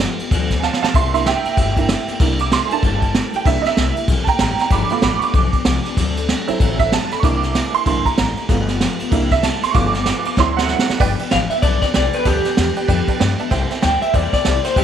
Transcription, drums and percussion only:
0.19 ride
0.31 kick, ride
0.51 kick, snare, ride
0.63 snare
0.74 snare
0.84 snare
0.94 kick, ride
1.14 snare, ride
1.26 snare, ride
1.45 ride
1.57 kick, ride
1.77 kick, ride
1.89 snare, ride
2.08 snare, ride
2.20 kick, snare, ride
2.39 ride
2.52 snare, ride
2.71 ride
2.83 kick, ride
3.02 kick, ride
3.15 snare, ride
3.33 snare, ride
3.46 kick, snare, ride
3.65 snare, ride
3.77 snare, ride
3.96 ride
4.08 kick, ride
4.27 kick, ride
4.39 snare, ride
4.59 snare, ride
4.70 kick, snare, ride
4.90 ride
5.02 snare, ride
5.22 ride
5.34 kick, ride
5.53 kick, ride
5.65 snare, ride
5.85 snare, ride
5.97 kick, snare, ride
6.17 snare, ride
6.29 snare, ride
6.48 ride
6.60 kick, ride
6.79 kick, ride
6.92 snare, ride
7.11 snare, ride
7.23 kick, snare, ride
7.43 snare, ride
7.55 snare, ride
7.74 ride
7.86 kick, ride
8.05 kick, ride
8.18 snare, ride
8.37 ride
8.49 kick, snare, ride
8.68 snare, ride
8.81 snare, ride
9.00 ride
9.12 kick, ride
9.31 kick, snare, ride
9.43 snare, ride
9.63 snare, ride
9.75 kick, snare, ride
9.94 snare, ride
10.06 snare, ride
10.25 ride
10.37 kick, snare
10.58 snare
10.69 snare
10.79 snare
10.90 snare
11.00 kick, crash
11.19 ride
11.31 snare, ride
11.50 ride
11.62 kick, ride
11.82 kick, snare, ride
11.94 snare, ride
12.13 ride
12.25 kick, snare, ride
12.45 snare, ride
12.57 snare, ride
12.76 ride
12.89 kick, ride
13.08 kick, ride
13.20 snare, ride
13.39 ride
13.51 kick, snare, ride
13.71 snare, ride
13.82 snare, ride
14.02 ride
14.14 kick, ride
14.33 kick, snare, ride
14.45 snare, ride
14.64 snare, ride
14.76 kick, snare, ride

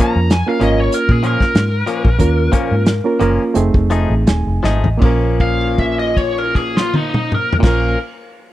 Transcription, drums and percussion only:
0.30 snare, closed hi-hat
0.61 closed hi-hat
0.92 closed hi-hat
1.09 kick
1.23 closed hi-hat
1.40 kick, snare
1.55 snare, closed hi-hat
1.87 closed hi-hat
2.05 kick
2.19 kick, closed hi-hat
2.53 kick, closed hi-hat
2.86 snare, closed hi-hat
3.20 closed hi-hat
3.55 closed hi-hat
3.74 kick
3.90 closed hi-hat
4.27 snare, closed hi-hat
4.64 snare
4.84 floor tom
5.02 kick, crash
5.40 kick, crash
5.61 crash
5.78 kick, crash
5.99 crash
6.17 kick, crash
6.38 crash
6.55 kick, crash
6.77 snare
6.94 high tom
7.14 mid tom
7.32 mid tom
7.53 floor tom
7.63 kick, snare, crash

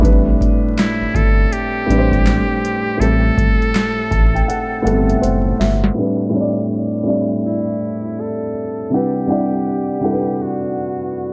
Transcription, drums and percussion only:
0.03 kick, closed hi-hat
0.41 kick, closed hi-hat
0.78 snare, clap, closed hi-hat
1.15 kick, closed hi-hat
1.53 closed hi-hat
1.90 closed hi-hat
2.12 kick, snare, closed hi-hat
2.26 snare, clap, closed hi-hat
2.65 closed hi-hat
3.02 closed hi-hat
3.38 kick, closed hi-hat
3.62 closed hi-hat
3.75 snare, clap, closed hi-hat
4.11 kick, closed hi-hat
4.36 closed hi-hat
4.50 closed hi-hat
4.87 closed hi-hat
5.10 closed hi-hat
5.23 closed hi-hat
5.61 snare, open hi-hat
5.84 snare, closed hi-hat

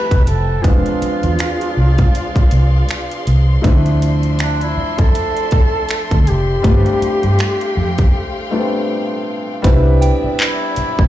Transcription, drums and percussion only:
0.11 kick, closed hi-hat
0.27 closed hi-hat
0.64 kick, closed hi-hat
0.86 closed hi-hat
1.02 closed hi-hat
1.23 closed hi-hat
1.39 finger snap, closed hi-hat
1.61 closed hi-hat
1.98 kick, closed hi-hat
2.15 closed hi-hat
2.36 kick, closed hi-hat
2.51 closed hi-hat
2.89 finger snap, closed hi-hat
3.11 closed hi-hat
3.27 closed hi-hat
3.64 kick, closed hi-hat
3.86 closed hi-hat
4.02 closed hi-hat
4.23 closed hi-hat
4.39 finger snap, closed hi-hat
4.61 closed hi-hat
4.98 kick, closed hi-hat
5.15 closed hi-hat
5.37 closed hi-hat
5.51 kick, closed hi-hat
5.89 finger snap, closed hi-hat
6.11 kick, closed hi-hat
6.27 closed hi-hat
6.64 kick, closed hi-hat
6.86 closed hi-hat
7.02 closed hi-hat
7.23 closed hi-hat
7.39 finger snap, closed hi-hat
7.61 closed hi-hat
7.98 kick, closed hi-hat
9.64 kick, closed hi-hat
10.02 closed hi-hat
10.39 clap, closed hi-hat
10.76 closed hi-hat
10.99 kick

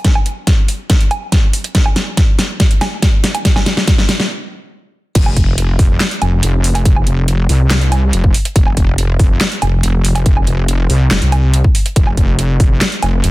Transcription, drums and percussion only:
0.04 kick, snare, closed hi-hat
0.15 low woodblock
0.26 closed hi-hat
0.47 kick, snare, closed hi-hat
0.68 open hi-hat
0.90 kick, snare, closed hi-hat
1.01 closed hi-hat
1.11 closed hi-hat, low woodblock
1.32 kick, snare, closed hi-hat
1.53 open hi-hat
1.64 closed hi-hat
1.75 kick, snare, closed hi-hat
1.86 low woodblock
1.96 snare, closed hi-hat
2.17 kick, snare, closed hi-hat
2.39 snare, open hi-hat
2.60 kick, snare, closed hi-hat
2.71 closed hi-hat
2.81 snare, closed hi-hat, low woodblock
3.02 kick, snare, closed hi-hat
3.24 snare, open hi-hat
3.35 closed hi-hat, low woodblock
3.45 kick, snare, closed hi-hat
3.56 snare, low woodblock
3.66 snare, closed hi-hat
3.77 snare
3.88 kick, snare, closed hi-hat
3.98 snare
4.09 snare, open hi-hat
4.20 snare
5.15 kick, closed hi-hat, crash
5.26 low woodblock
5.37 kick, closed hi-hat
5.58 closed hi-hat
5.79 kick, open hi-hat
6.00 snare, clap, closed hi-hat
6.11 closed hi-hat
6.22 closed hi-hat, low woodblock
6.43 closed hi-hat
6.64 open hi-hat
6.75 closed hi-hat, low woodblock
6.85 kick, closed hi-hat
6.96 low woodblock
7.07 closed hi-hat
7.28 closed hi-hat
7.49 open hi-hat
7.71 snare, clap, closed hi-hat
7.81 closed hi-hat
7.92 closed hi-hat, low woodblock
8.13 closed hi-hat
8.24 kick
8.34 open hi-hat
8.45 closed hi-hat
8.56 kick, closed hi-hat
8.67 low woodblock
8.77 kick, closed hi-hat
8.98 closed hi-hat
9.19 kick, open hi-hat
9.41 snare, clap, closed hi-hat
9.52 closed hi-hat
9.62 closed hi-hat, low woodblock
9.83 closed hi-hat
10.05 open hi-hat
10.15 closed hi-hat, low woodblock
10.26 kick, closed hi-hat
10.37 low woodblock
10.47 closed hi-hat
10.68 closed hi-hat
10.90 open hi-hat
11.11 snare, clap, closed hi-hat
11.22 closed hi-hat
11.32 closed hi-hat, low woodblock
11.54 closed hi-hat
11.64 kick
11.75 open hi-hat
11.86 closed hi-hat
11.96 kick, closed hi-hat
12.07 low woodblock
12.17 kick, closed hi-hat
12.39 closed hi-hat
12.60 kick, open hi-hat
12.81 snare, clap, closed hi-hat
12.92 closed hi-hat
13.03 closed hi-hat, low woodblock
13.24 closed hi-hat

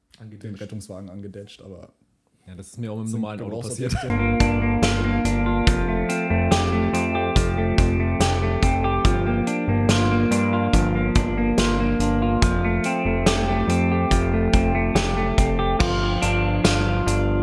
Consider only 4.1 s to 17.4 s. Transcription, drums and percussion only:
4.40 kick, closed hi-hat
4.83 snare, closed hi-hat
5.25 closed hi-hat
5.67 kick, closed hi-hat
6.10 closed hi-hat
6.52 snare, closed hi-hat
6.94 closed hi-hat
7.36 kick, closed hi-hat
7.78 kick, closed hi-hat
8.20 snare, closed hi-hat
8.62 kick, closed hi-hat
9.05 kick, closed hi-hat
9.47 closed hi-hat
9.89 snare, closed hi-hat
10.32 closed hi-hat
10.73 kick, closed hi-hat
11.15 kick, closed hi-hat
11.58 snare, closed hi-hat
12.00 closed hi-hat
12.42 kick, closed hi-hat
12.84 closed hi-hat
13.26 snare, closed hi-hat
13.69 closed hi-hat
14.11 kick, closed hi-hat
14.53 kick, closed hi-hat
14.96 snare, closed hi-hat
15.38 kick, closed hi-hat
15.80 kick, crash
16.22 closed hi-hat
16.65 snare, closed hi-hat, tambourine
17.08 closed hi-hat

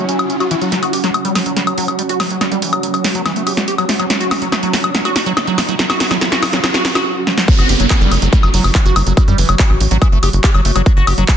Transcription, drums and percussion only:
0.09 closed hi-hat
0.19 closed hi-hat, high woodblock
0.30 closed hi-hat
0.40 closed hi-hat, high woodblock
0.51 closed hi-hat
0.62 closed hi-hat
0.72 snare, closed hi-hat
0.83 closed hi-hat, high woodblock
0.93 open hi-hat
1.04 snare, closed hi-hat
1.14 closed hi-hat, high woodblock
1.25 closed hi-hat
1.35 snare, open hi-hat, high woodblock
1.46 closed hi-hat
1.57 snare, closed hi-hat
1.67 closed hi-hat, high woodblock
1.78 open hi-hat
1.88 closed hi-hat, high woodblock
1.99 closed hi-hat
2.09 closed hi-hat
2.20 snare, open hi-hat, high woodblock
2.30 closed hi-hat
2.41 snare, closed hi-hat, high woodblock
2.52 closed hi-hat
2.62 open hi-hat
2.73 closed hi-hat, high woodblock
2.83 closed hi-hat
2.94 closed hi-hat, high woodblock
3.04 snare, open hi-hat
3.15 closed hi-hat
3.26 snare, closed hi-hat, high woodblock
3.36 closed hi-hat
3.47 open hi-hat, high woodblock
3.57 snare, closed hi-hat
3.68 closed hi-hat
3.78 closed hi-hat, high woodblock
3.89 snare, open hi-hat
4.00 closed hi-hat, high woodblock
4.10 snare, closed hi-hat
4.21 closed hi-hat
4.31 snare, open hi-hat, high woodblock
4.42 closed hi-hat
4.52 snare, closed hi-hat, high woodblock
4.63 closed hi-hat
4.73 snare, open hi-hat
4.84 closed hi-hat, high woodblock
4.95 snare, closed hi-hat
5.05 closed hi-hat, high woodblock
5.16 snare, open hi-hat
5.26 closed hi-hat
5.37 snare, closed hi-hat, high woodblock
5.47 closed hi-hat
5.58 snare, open hi-hat, high woodblock
5.69 closed hi-hat
5.79 snare, closed hi-hat
5.90 snare, closed hi-hat, high woodblock
6.00 snare, open hi-hat
6.11 snare, closed hi-hat, high woodblock
6.21 snare, closed hi-hat
6.32 snare, closed hi-hat
6.43 snare, open hi-hat, high woodblock
6.53 snare, closed hi-hat
6.64 snare, closed hi-hat, high woodblock
6.74 snare, closed hi-hat
6.85 snare, open hi-hat
6.95 snare, closed hi-hat, high woodblock
7.27 snare
7.38 snare
7.48 kick, closed hi-hat
7.59 high woodblock
7.69 open hi-hat
7.80 closed hi-hat
7.90 kick, clap, closed hi-hat, high woodblock
8.12 open hi-hat, high woodblock
8.22 closed hi-hat
8.33 kick, closed hi-hat
8.43 high woodblock
8.54 open hi-hat
8.64 open hi-hat, high woodblock
8.75 kick, clap, closed hi-hat
8.96 open hi-hat, high woodblock
9.07 closed hi-hat
9.17 kick, closed hi-hat, high woodblock
9.38 open hi-hat
9.49 closed hi-hat, high woodblock
9.59 kick, clap, closed hi-hat
9.70 high woodblock
9.81 open hi-hat
9.91 closed hi-hat
10.02 kick, closed hi-hat, high woodblock
10.23 open hi-hat, high woodblock
10.33 closed hi-hat
10.44 kick, clap, closed hi-hat
10.54 high woodblock
10.65 open hi-hat
10.76 closed hi-hat, high woodblock
10.86 kick, closed hi-hat
11.07 open hi-hat, high woodblock
11.18 closed hi-hat
11.28 kick, clap, closed hi-hat, high woodblock

